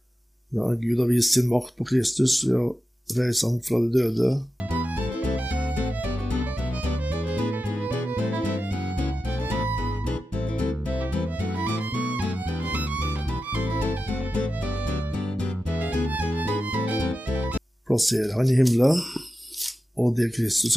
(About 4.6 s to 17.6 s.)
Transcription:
Already playing: E5
4.70 E2 E3 B3 D4 G4 B5
4.86 G#5
4.96 A1 E3 G3 C4 E4 A4 A5
5.11 C4 E4 A4 C5
5.23 C2 E3 G3 C4 E4 A4 E5
5.38 G5
5.50 D2 D3 A3 C4 F#4 A4 F#5
5.76 A1 D3 A3 C4 F#4 A4
5.93 E5
6.03 G1 D3 F#3 B3 D4 G4 D5
6.18 B3 D4 F#4 G4
6.30 C2 D3 F#3 B3 D4 G4 A4
6.46 D5
6.57 B1 D3 F#3 B3 D4 G4 E5
6.74 D#5
6.83 D2 D3 F#3 B3 D4 G4 D5
7.01 C5
7.10 E2 E3 B3 D4 G#4 D5
7.26 B3 D4 G#4 C5
7.37 A2 E3 B3 D4 G#4 B4
7.53 A4
7.64 G#2 E3 B3 D4 G#4
7.79 B4
7.91 B2 E3 B3 D4 G#4 D5
8.06 B4
8.17 A2 E3 G3 C4 E4 A4 C5
8.32 E4 A4
8.36 C4
8.43 G2 E3 G3 C4 E4 A4 E5
8.59 F5
8.71 F#2 C#3 E3 A#3 C#4 F#4 F#5
8.97 C#2 C#3 E3 A#3 C#4 F#4
9.24 B1 B2 F3 A3 D4 A4 G5
9.40 A3 D4 A4 A5
9.50 A1 B2 F3 A3 D4 A4 B5
9.78 G#1 E3 B3 D4 G#4
10.04 B1 E3 B3 D4 G#4
10.20 muted fretless electric bass stroke
10.32 A1 E3 G3 C4 E4 A4
10.47 C4 E4 A4
10.58 D2 E3 G3 C4 E4 A4
10.85 C2 E3 G3 C4 E4 A4 E5
11.01 G4
11.12 E2 E3 G3 C4 E4 A4 B4
11.28 E5
11.38 F#2 C3 E3 A3 E4 F#4 F#5
11.55 A3 E4 F#4 B5
11.66 A2 C3 E3 A3 E4 F#4 D6
11.80 C6
11.92 B2 F#3 A3 D#4 F#4 C#6
12.19 F#2 B2 F#3 A3 D#4 F#4 G#5
12.35 F#5
12.45 E2 E3 B3 D4 G4 G5
12.62 B3 D4 G4 C6
12.72 D2 E3 B3 D4 G4 E6
12.89 C#6
12.98 D2 E3 B3 D4 G4 D6
13.18 G5
13.25 B1 E3 B3 D4 G4 B5
13.44 D6
13.52 A1 E3 G3 C4 E4 A4 C6
13.69 C4 E4 A4 B5
13.79 G1 E3 G3 C4 E4 A4 A5
13.97 G5
14.06 F#1 D3 A3 C4 F#4 A4 F#5
14.23 A4
14.33 A1 D3 A3 C4 F#4 A4 C5
14.50 E5
14.59 G1 D3 F#3 B3 D4 G4 D5
14.76 B3 D4 G4
14.85 D2 D3 F#3 B3 D4 G4
15.12 G2 D3 F#3 B3 D4 G4
15.39 F#2 D3 F#3 B3 D4 G4
15.65 E2 E3 B3 D4 G#4 E5
15.81 B3 D4 G#4 F5
15.92 D2 E3 B3 D4 G#4 G#5
16.07 A5
16.19 E2 E3 B3 D4 G#4 G#5
16.35 A5
16.45 G#2 E3 B3 D4 G#4 B5
16.61 C6
16.73 A2 E3 G3 C4 E4 A4 B5
16.87 E4 A4 G5
16.91 C4
16.99 E2 E3 G3 C4 E4 A4
17.13 D#5, muted fretless electric bass stroke
17.26 C2 E3 G3 C4 E4 A4 E5
17.35 G5
17.43 B5
17.52 B1 E3 G3 C4 E4 A4 E6

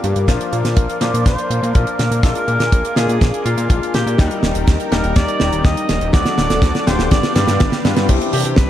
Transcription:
Already playing: A#3 D4 G4 A#4 D5 F5 D6
0.04 G2 G4, closed hi-hat
0.16 G2, closed hi-hat
0.28 A#1 F3 A#3 D4 F4 A#4 D5 F5 D6, kick, snare, closed hi-hat
0.41 closed hi-hat
0.53 A#2, closed hi-hat
0.65 A#2, snare, closed hi-hat
0.77 A#1, kick, closed hi-hat
0.89 closed hi-hat
1.01 A#2 F3 A#3 D4 F4 D5, snare, closed hi-hat
1.14 A#2, closed hi-hat
1.26 A#1 C5, kick, snare, closed hi-hat
1.38 closed hi-hat
1.50 A#2, closed hi-hat
1.63 A#2, closed hi-hat
1.75 A#1 F3 A#3 D4 F4 A#4, kick, closed hi-hat
1.87 closed hi-hat
1.99 A#2, snare, closed hi-hat
2.11 A#2, closed hi-hat
2.23 A#1 G#3 A#3 D4 F4 A#4 G#5, kick, snare, closed hi-hat
2.35 closed hi-hat
2.48 A#2, closed hi-hat
2.60 A#2, snare, closed hi-hat
2.72 A#1, kick, closed hi-hat
2.85 closed hi-hat
2.96 A#2 G#3 A#3 D4 F4 G#4, snare, closed hi-hat
3.09 A#2, closed hi-hat
3.21 A#1, kick, snare, closed hi-hat
3.34 closed hi-hat
3.45 A#2 F4, closed hi-hat
3.58 A#2, closed hi-hat
3.70 A#1 G#3 A#3 D4 F4, kick, closed hi-hat
3.83 closed hi-hat
3.94 A#2 G4, snare, closed hi-hat
4.06 A#2, closed hi-hat
4.18 D#2 G3 A#3 D#4 G4 G5 A#5, kick, snare, closed hi-hat
4.31 closed hi-hat
4.43 D#1, snare, closed hi-hat
4.55 D#1, closed hi-hat
4.67 D#2, kick, snare, closed hi-hat
4.80 closed hi-hat
4.92 D#1 G3 A#3 D#4 G4 A#4, snare, closed hi-hat
5.04 D#1, closed hi-hat
5.16 D#2 D5, kick, snare, closed hi-hat
5.28 closed hi-hat
5.40 D#1, snare, closed hi-hat
5.53 D#1, closed hi-hat
5.65 D#2 G3 A#3 D#4 G4 D#5, kick, snare, closed hi-hat
5.77 closed hi-hat
5.89 D#1, snare, closed hi-hat
6.01 D#1, closed hi-hat
6.13 D2 F#3 A3 D4 F#4 A4 D5 F#5 D6, kick, snare, closed hi-hat
6.26 snare, closed hi-hat
6.38 D1, snare, closed hi-hat
6.50 D1, snare, closed hi-hat
6.62 D2, kick, snare, closed hi-hat
6.75 snare, closed hi-hat
6.87 D1 B3 D4 F4 G4 C5, snare, closed hi-hat
6.99 D1, snare, closed hi-hat
7.11 G1 B4 D5 F5 G5, kick, snare, closed hi-hat
7.23 snare, closed hi-hat
7.35 G2 D5, snare, closed hi-hat
7.48 G2, snare, closed hi-hat
7.60 G1, kick, snare, closed hi-hat
7.72 snare, closed hi-hat
7.84 G2 B3 D4 F4 B4, snare, closed hi-hat
7.96 G2, snare, closed hi-hat
8.09 C2 E3 C4 D4 E4 G4, kick, closed hi-hat, crash
8.21 closed hi-hat
8.33 C3 G4, open hi-hat
8.45 C3, closed hi-hat
8.56 C2 B4, kick, snare, closed hi-hat

